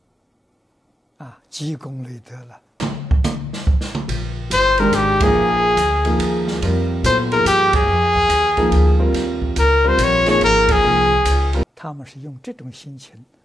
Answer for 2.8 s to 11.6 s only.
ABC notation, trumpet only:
X:1
M:3/4
L:1/8
Q:"Swing" 1/4=142
K:Bbmix
V:1 name="Trumpet"
z6 | z2 c B G A- | A4- A z | z2 c B G A- |
A4- A z | z2 B c _d d | B A4 z |]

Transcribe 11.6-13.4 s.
他们是用这种心情